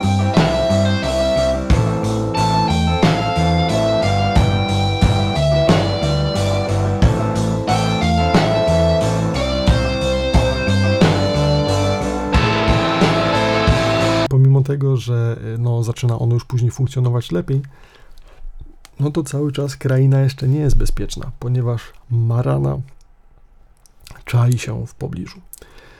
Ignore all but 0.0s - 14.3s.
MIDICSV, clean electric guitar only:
0, 0, Header, 1, 3, 480
1, 0, Start_track
1, 0, Key_signature, 0, "minor"
1, 0, Tempo, 665927
1, 1224, Time_signature, 4, 2, 24, 8
1, 10282, End_track
2, 0, Start_track
2, 0, Title_t, "Clean electric guitar"
2, 0, Program_c, 0, 27
2, 0, Note_on_c, 0, 48, 85
2, 137, Note_off_c, 0, 48, 0
2, 137, Note_on_c, 0, 67, 74
2, 147, Note_on_c, 0, 64, 58
2, 155, Note_on_c, 0, 60, 56
2, 370, Note_off_c, 0, 67, 0
2, 379, Note_on_c, 0, 67, 72
2, 387, Note_off_c, 0, 64, 0
2, 389, Note_off_c, 0, 60, 0
2, 390, Note_on_c, 0, 64, 57
2, 397, Note_on_c, 0, 60, 55
2, 500, Note_off_c, 0, 60, 0
2, 503, Note_on_c, 0, 55, 75
2, 509, Note_on_c, 0, 60, 71
2, 511, Note_off_c, 0, 64, 0
2, 512, Note_off_c, 0, 67, 0
2, 514, Note_on_c, 0, 64, 81
2, 520, Note_on_c, 0, 67, 79
2, 739, Note_off_c, 0, 55, 0
2, 739, Note_off_c, 0, 60, 0
2, 743, Note_on_c, 0, 48, 82
2, 747, Note_on_c, 0, 55, 89
2, 748, Note_on_c, 0, 60, 89
2, 752, Note_off_c, 0, 64, 0
2, 753, Note_off_c, 0, 67, 0
2, 755, Note_on_c, 0, 64, 87
2, 762, Note_on_c, 0, 67, 93
2, 850, Note_off_c, 0, 67, 0
2, 859, Note_on_c, 0, 67, 70
2, 864, Note_off_c, 0, 64, 0
2, 865, Note_off_c, 0, 60, 0
2, 867, Note_on_c, 0, 64, 59
2, 874, Note_on_c, 0, 60, 60
2, 972, Note_off_c, 0, 55, 0
2, 979, Note_off_c, 0, 60, 0
2, 981, Note_on_c, 0, 55, 71
2, 988, Note_on_c, 0, 60, 79
2, 991, Note_off_c, 0, 64, 0
2, 991, Note_off_c, 0, 67, 0
2, 994, Note_on_c, 0, 64, 69
2, 1000, Note_on_c, 0, 67, 84
2, 1096, Note_off_c, 0, 67, 0
2, 1104, Note_off_c, 0, 48, 0
2, 1105, Note_on_c, 0, 67, 58
2, 1109, Note_off_c, 0, 64, 0
2, 1112, Note_on_c, 0, 64, 60
2, 1114, Note_off_c, 0, 60, 0
2, 1122, Note_on_c, 0, 60, 45
2, 1208, Note_off_c, 0, 55, 0
2, 1210, Note_off_c, 0, 67, 0
2, 1219, Note_off_c, 0, 60, 0
2, 1220, Note_on_c, 0, 45, 78
2, 1230, Note_on_c, 0, 52, 79
2, 1232, Note_on_c, 0, 60, 78
2, 1235, Note_off_c, 0, 64, 0
2, 1238, Note_on_c, 0, 64, 85
2, 1241, Note_on_c, 0, 69, 95
2, 1332, Note_off_c, 0, 69, 0
2, 1341, Note_on_c, 0, 69, 69
2, 1347, Note_off_c, 0, 60, 0
2, 1347, Note_off_c, 0, 64, 0
2, 1350, Note_on_c, 0, 64, 59
2, 1355, Note_on_c, 0, 60, 56
2, 1582, Note_off_c, 0, 45, 0
2, 1703, Note_off_c, 0, 60, 0
2, 1703, Note_on_c, 0, 45, 88
2, 1705, Note_off_c, 0, 52, 0
2, 1708, Note_on_c, 0, 52, 91
2, 1712, Note_off_c, 0, 64, 0
2, 1712, Note_off_c, 0, 69, 0
2, 1712, Note_on_c, 0, 60, 86
2, 1715, Note_on_c, 0, 64, 87
2, 1720, Note_on_c, 0, 69, 104
2, 1817, Note_off_c, 0, 69, 0
2, 1826, Note_on_c, 0, 69, 63
2, 1833, Note_off_c, 0, 64, 0
2, 1836, Note_on_c, 0, 64, 61
2, 1837, Note_off_c, 0, 60, 0
2, 1845, Note_on_c, 0, 60, 51
2, 1935, Note_off_c, 0, 60, 0
2, 1940, Note_off_c, 0, 69, 0
2, 1943, Note_off_c, 0, 52, 0
2, 1946, Note_off_c, 0, 64, 0
2, 2064, Note_off_c, 0, 45, 0
2, 2070, Note_on_c, 0, 69, 72
2, 2087, Note_on_c, 0, 60, 52
2, 2305, Note_off_c, 0, 69, 0
2, 2314, Note_on_c, 0, 69, 65
2, 2324, Note_off_c, 0, 60, 0
2, 2333, Note_on_c, 0, 60, 45
2, 2426, Note_off_c, 0, 60, 0
2, 2426, Note_on_c, 0, 52, 81
2, 2435, Note_off_c, 0, 69, 0
2, 2435, Note_on_c, 0, 60, 74
2, 2444, Note_on_c, 0, 69, 78
2, 2667, Note_on_c, 0, 45, 78
2, 2669, Note_off_c, 0, 52, 0
2, 2670, Note_off_c, 0, 60, 0
2, 2672, Note_on_c, 0, 52, 85
2, 2676, Note_off_c, 0, 69, 0
2, 2678, Note_on_c, 0, 60, 92
2, 2682, Note_on_c, 0, 64, 87
2, 2685, Note_on_c, 0, 69, 84
2, 2776, Note_off_c, 0, 69, 0
2, 2785, Note_on_c, 0, 69, 75
2, 2793, Note_off_c, 0, 64, 0
2, 2796, Note_on_c, 0, 64, 56
2, 2797, Note_off_c, 0, 60, 0
2, 2805, Note_on_c, 0, 60, 49
2, 2890, Note_off_c, 0, 69, 0
2, 2891, Note_off_c, 0, 45, 0
2, 2899, Note_off_c, 0, 52, 0
2, 2900, Note_off_c, 0, 60, 0
2, 2902, Note_on_c, 0, 55, 96
2, 2909, Note_on_c, 0, 59, 90
2, 2919, Note_on_c, 0, 67, 111
2, 3019, Note_off_c, 0, 67, 0
2, 3027, Note_on_c, 0, 67, 63
2, 3032, Note_off_c, 0, 64, 0
2, 3035, Note_on_c, 0, 64, 57
2, 3036, Note_off_c, 0, 59, 0
2, 3044, Note_on_c, 0, 59, 51
2, 3128, Note_off_c, 0, 55, 0
2, 3134, Note_off_c, 0, 59, 0
2, 3137, Note_on_c, 0, 55, 76
2, 3142, Note_on_c, 0, 59, 88
2, 3144, Note_off_c, 0, 67, 0
2, 3145, Note_off_c, 0, 64, 0
2, 3148, Note_on_c, 0, 64, 92
2, 3153, Note_on_c, 0, 67, 89
2, 3239, Note_off_c, 0, 67, 0
2, 3248, Note_on_c, 0, 67, 76
2, 3255, Note_off_c, 0, 59, 0
2, 3257, Note_off_c, 0, 64, 0
2, 3260, Note_on_c, 0, 64, 60
2, 3264, Note_on_c, 0, 59, 53
2, 3500, Note_off_c, 0, 55, 0
2, 3611, Note_off_c, 0, 59, 0
2, 3612, Note_on_c, 0, 55, 91
2, 3618, Note_off_c, 0, 64, 0
2, 3619, Note_off_c, 0, 67, 0
2, 3619, Note_on_c, 0, 59, 91
2, 3621, Note_on_c, 0, 64, 93
2, 3627, Note_on_c, 0, 67, 94
2, 3728, Note_off_c, 0, 67, 0
2, 3737, Note_on_c, 0, 67, 72
2, 3741, Note_off_c, 0, 64, 0
2, 3744, Note_on_c, 0, 64, 66
2, 3745, Note_off_c, 0, 59, 0
2, 3754, Note_on_c, 0, 59, 55
2, 3846, Note_off_c, 0, 55, 0
2, 3848, Note_off_c, 0, 59, 0
2, 3853, Note_off_c, 0, 67, 0
2, 3855, Note_off_c, 0, 64, 0
2, 3975, Note_on_c, 0, 67, 64
2, 3984, Note_on_c, 0, 64, 65
2, 3995, Note_on_c, 0, 59, 50
2, 4209, Note_off_c, 0, 67, 0
2, 4218, Note_on_c, 0, 67, 64
2, 4223, Note_off_c, 0, 64, 0
2, 4224, Note_off_c, 0, 59, 0
2, 4226, Note_on_c, 0, 64, 65
2, 4233, Note_on_c, 0, 59, 54
2, 4332, Note_off_c, 0, 59, 0
2, 4333, Note_on_c, 0, 55, 67
2, 4341, Note_on_c, 0, 59, 74
2, 4345, Note_off_c, 0, 67, 0
2, 4346, Note_off_c, 0, 64, 0
2, 4349, Note_on_c, 0, 64, 67
2, 4354, Note_on_c, 0, 67, 75
2, 4562, Note_off_c, 0, 55, 0
2, 4566, Note_off_c, 0, 59, 0
2, 4570, Note_on_c, 0, 55, 86
2, 4575, Note_on_c, 0, 59, 90
2, 4577, Note_off_c, 0, 67, 0
2, 4580, Note_off_c, 0, 64, 0
2, 4583, Note_on_c, 0, 64, 93
2, 4585, Note_on_c, 0, 67, 94
2, 4686, Note_off_c, 0, 67, 0
2, 4694, Note_on_c, 0, 67, 70
2, 4701, Note_off_c, 0, 59, 0
2, 4703, Note_off_c, 0, 64, 0
2, 4706, Note_on_c, 0, 64, 61
2, 4710, Note_on_c, 0, 59, 58
2, 4799, Note_off_c, 0, 55, 0
2, 4804, Note_off_c, 0, 59, 0
2, 4807, Note_on_c, 0, 55, 78
2, 4813, Note_on_c, 0, 59, 79
2, 4815, Note_off_c, 0, 64, 0
2, 4816, Note_off_c, 0, 67, 0
2, 4818, Note_on_c, 0, 64, 89
2, 4824, Note_on_c, 0, 67, 89
2, 4925, Note_off_c, 0, 67, 0
2, 4934, Note_on_c, 0, 67, 69
2, 4940, Note_off_c, 0, 64, 0
2, 4943, Note_on_c, 0, 64, 54
2, 4944, Note_off_c, 0, 59, 0
2, 4953, Note_on_c, 0, 59, 44
2, 5040, Note_off_c, 0, 55, 0
2, 5044, Note_off_c, 0, 67, 0
2, 5053, Note_off_c, 0, 59, 0
2, 5056, Note_on_c, 0, 45, 89
2, 5060, Note_on_c, 0, 52, 99
2, 5063, Note_on_c, 0, 60, 90
2, 5065, Note_off_c, 0, 64, 0
2, 5068, Note_on_c, 0, 64, 88
2, 5074, Note_on_c, 0, 69, 91
2, 5173, Note_off_c, 0, 69, 0
2, 5181, Note_on_c, 0, 69, 73
2, 5182, Note_off_c, 0, 64, 0
2, 5189, Note_off_c, 0, 60, 0
2, 5190, Note_on_c, 0, 64, 72
2, 5197, Note_on_c, 0, 60, 62
2, 5419, Note_off_c, 0, 45, 0
2, 5421, Note_off_c, 0, 52, 0
2, 5529, Note_on_c, 0, 45, 93
2, 5530, Note_off_c, 0, 60, 0
2, 5532, Note_off_c, 0, 64, 0
2, 5533, Note_on_c, 0, 52, 93
2, 5538, Note_off_c, 0, 69, 0
2, 5539, Note_on_c, 0, 60, 97
2, 5541, Note_on_c, 0, 64, 107
2, 5546, Note_on_c, 0, 69, 115
2, 5649, Note_off_c, 0, 69, 0
2, 5658, Note_on_c, 0, 69, 71
2, 5664, Note_off_c, 0, 60, 0
2, 5672, Note_on_c, 0, 60, 58
2, 5767, Note_off_c, 0, 52, 0
2, 5769, Note_off_c, 0, 60, 0
2, 5773, Note_off_c, 0, 64, 0
2, 5773, Note_off_c, 0, 69, 0
2, 5894, Note_on_c, 0, 69, 76
2, 5895, Note_off_c, 0, 45, 0
2, 5908, Note_on_c, 0, 64, 62
2, 5914, Note_on_c, 0, 60, 59
2, 6121, Note_off_c, 0, 69, 0
2, 6130, Note_on_c, 0, 69, 71
2, 6132, Note_off_c, 0, 64, 0
2, 6141, Note_off_c, 0, 60, 0
2, 6141, Note_on_c, 0, 64, 60
2, 6150, Note_on_c, 0, 60, 61
2, 6254, Note_off_c, 0, 60, 0
2, 6254, Note_on_c, 0, 52, 75
2, 6260, Note_off_c, 0, 64, 0
2, 6263, Note_off_c, 0, 69, 0
2, 6263, Note_on_c, 0, 60, 70
2, 6268, Note_on_c, 0, 64, 76
2, 6271, Note_on_c, 0, 69, 84
2, 6488, Note_off_c, 0, 52, 0
2, 6491, Note_on_c, 0, 45, 81
2, 6492, Note_off_c, 0, 60, 0
2, 6496, Note_off_c, 0, 64, 0
2, 6497, Note_on_c, 0, 52, 100
2, 6501, Note_on_c, 0, 60, 96
2, 6502, Note_off_c, 0, 69, 0
2, 6504, Note_on_c, 0, 64, 99
2, 6511, Note_on_c, 0, 69, 105
2, 6606, Note_off_c, 0, 69, 0
2, 6615, Note_off_c, 0, 64, 0
2, 6615, Note_on_c, 0, 69, 68
2, 6624, Note_off_c, 0, 60, 0
2, 6624, Note_on_c, 0, 64, 63
2, 6633, Note_on_c, 0, 60, 58
2, 6721, Note_off_c, 0, 45, 0
2, 6723, Note_off_c, 0, 69, 0
2, 6724, Note_off_c, 0, 52, 0
2, 6728, Note_off_c, 0, 64, 0
2, 6732, Note_off_c, 0, 60, 0
2, 6732, Note_on_c, 0, 48, 109
2, 6737, Note_on_c, 0, 55, 95
2, 6744, Note_on_c, 0, 60, 95
2, 6744, Note_on_c, 0, 64, 104
2, 6749, Note_on_c, 0, 67, 113
2, 6840, Note_off_c, 0, 67, 0
2, 6848, Note_on_c, 0, 67, 61
2, 6852, Note_off_c, 0, 64, 0
2, 6860, Note_off_c, 0, 60, 0
2, 6861, Note_on_c, 0, 64, 63
2, 6868, Note_on_c, 0, 60, 57
2, 6961, Note_off_c, 0, 48, 0
2, 6969, Note_off_c, 0, 55, 0
2, 6970, Note_on_c, 0, 48, 89
2, 6972, Note_off_c, 0, 60, 0
2, 6976, Note_off_c, 0, 64, 0
2, 6977, Note_on_c, 0, 55, 87
2, 6978, Note_off_c, 0, 67, 0
2, 6981, Note_on_c, 0, 60, 96
2, 6984, Note_on_c, 0, 64, 97
2, 6987, Note_on_c, 0, 67, 102
2, 7090, Note_off_c, 0, 67, 0
2, 7099, Note_on_c, 0, 67, 80
2, 7100, Note_off_c, 0, 64, 0
2, 7109, Note_off_c, 0, 60, 0
2, 7109, Note_on_c, 0, 64, 62
2, 7118, Note_on_c, 0, 60, 69
2, 7335, Note_off_c, 0, 48, 0
2, 7338, Note_off_c, 0, 55, 0
2, 7447, Note_on_c, 0, 48, 91
2, 7449, Note_off_c, 0, 60, 0
2, 7454, Note_off_c, 0, 64, 0
2, 7454, Note_on_c, 0, 55, 91
2, 7458, Note_off_c, 0, 67, 0
2, 7458, Note_on_c, 0, 60, 102
2, 7463, Note_on_c, 0, 64, 105
2, 7467, Note_on_c, 0, 67, 100
2, 7567, Note_off_c, 0, 67, 0
2, 7576, Note_on_c, 0, 67, 80
2, 7578, Note_off_c, 0, 64, 0
2, 7586, Note_on_c, 0, 64, 61
2, 7588, Note_off_c, 0, 60, 0
2, 7597, Note_on_c, 0, 60, 61
2, 7684, Note_off_c, 0, 55, 0
2, 7688, Note_off_c, 0, 64, 0
2, 7690, Note_off_c, 0, 67, 0
2, 7691, Note_off_c, 0, 60, 0
2, 7809, Note_on_c, 0, 67, 67
2, 7813, Note_off_c, 0, 48, 0
2, 7818, Note_on_c, 0, 64, 65
2, 7828, Note_on_c, 0, 60, 61
2, 7920, Note_off_c, 0, 67, 0
2, 7924, Note_off_c, 0, 64, 0
2, 7927, Note_on_c, 0, 55, 88
2, 7929, Note_off_c, 0, 60, 0
2, 7935, Note_on_c, 0, 59, 82
2, 7941, Note_on_c, 0, 62, 95
2, 7947, Note_on_c, 0, 69, 96
2, 8042, Note_off_c, 0, 69, 0
2, 8051, Note_off_c, 0, 62, 0
2, 8051, Note_on_c, 0, 69, 68
2, 8057, Note_off_c, 0, 59, 0
2, 8060, Note_on_c, 0, 62, 64
2, 8066, Note_on_c, 0, 59, 53
2, 8164, Note_off_c, 0, 55, 0
2, 8171, Note_off_c, 0, 59, 0
2, 8173, Note_on_c, 0, 55, 75
2, 8174, Note_off_c, 0, 62, 0
2, 8179, Note_on_c, 0, 59, 67
2, 8183, Note_on_c, 0, 62, 90
2, 8184, Note_off_c, 0, 69, 0
2, 8192, Note_on_c, 0, 69, 83
2, 8402, Note_off_c, 0, 55, 0
2, 8406, Note_off_c, 0, 59, 0
2, 8411, Note_on_c, 0, 55, 78
2, 8415, Note_off_c, 0, 62, 0
2, 8415, Note_on_c, 0, 59, 99
2, 8420, Note_off_c, 0, 69, 0
2, 8424, Note_on_c, 0, 62, 92
2, 8429, Note_on_c, 0, 69, 111
2, 8523, Note_off_c, 0, 69, 0
2, 8532, Note_off_c, 0, 62, 0
2, 8532, Note_on_c, 0, 69, 75
2, 8541, Note_off_c, 0, 59, 0
2, 8541, Note_on_c, 0, 62, 64
2, 8550, Note_on_c, 0, 59, 58
2, 8645, Note_off_c, 0, 55, 0
2, 8652, Note_off_c, 0, 59, 0
2, 8654, Note_on_c, 0, 55, 74
2, 8658, Note_off_c, 0, 62, 0
2, 8661, Note_on_c, 0, 59, 84
2, 8667, Note_on_c, 0, 62, 85
2, 8668, Note_off_c, 0, 69, 0
2, 8676, Note_on_c, 0, 69, 80
2, 8764, Note_off_c, 0, 69, 0
2, 8772, Note_on_c, 0, 69, 62
2, 8774, Note_off_c, 0, 62, 0
2, 8782, Note_off_c, 0, 59, 0
2, 8782, Note_on_c, 0, 62, 58
2, 8790, Note_on_c, 0, 59, 55
2, 8881, Note_off_c, 0, 69, 0
2, 8882, Note_off_c, 0, 55, 0
2, 8886, Note_off_c, 0, 62, 0
2, 8890, Note_off_c, 0, 59, 0
2, 8896, Note_on_c, 0, 45, 71
2, 9139, Note_on_c, 0, 52, 59
2, 9381, Note_on_c, 0, 60, 75
2, 9624, Note_on_c, 0, 69, 76
2, 9859, Note_on_c, 0, 64, 72
2, 10096, Note_off_c, 0, 60, 0
2, 10098, Note_off_c, 0, 45, 0
2, 10105, Note_on_c, 0, 60, 68
2, 10282, Note_off_c, 0, 52, 0
2, 10282, Note_off_c, 0, 60, 0
2, 10282, Note_off_c, 0, 64, 0
2, 10282, Note_off_c, 0, 69, 0
2, 10282, End_track
3, 0, Start_track
3, 0, Title_t, "Muted clean electric guitar strokes"
3, 17, Note_on_c, 9, 29, 41
3, 89, Note_off_c, 9, 29, 0
3, 1944, Note_on_c, 9, 29, 47
3, 2016, Note_off_c, 9, 29, 0
3, 3854, Note_on_c, 9, 29, 50
3, 3926, Note_off_c, 9, 29, 0
3, 5776, Note_on_c, 9, 29, 46
3, 5848, Note_off_c, 9, 29, 0
3, 7692, Note_on_c, 9, 29, 48
3, 7764, Note_off_c, 9, 29, 0
3, 10282, End_track
0, 0, End_of_file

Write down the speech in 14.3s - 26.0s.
pomimo tego, że e, no, zaczyna ono już później funkcjonować lepiej, no to cały czas kraina jeszcze nie jest bezpieczna, ponieważ Marana czai się w pobliżu.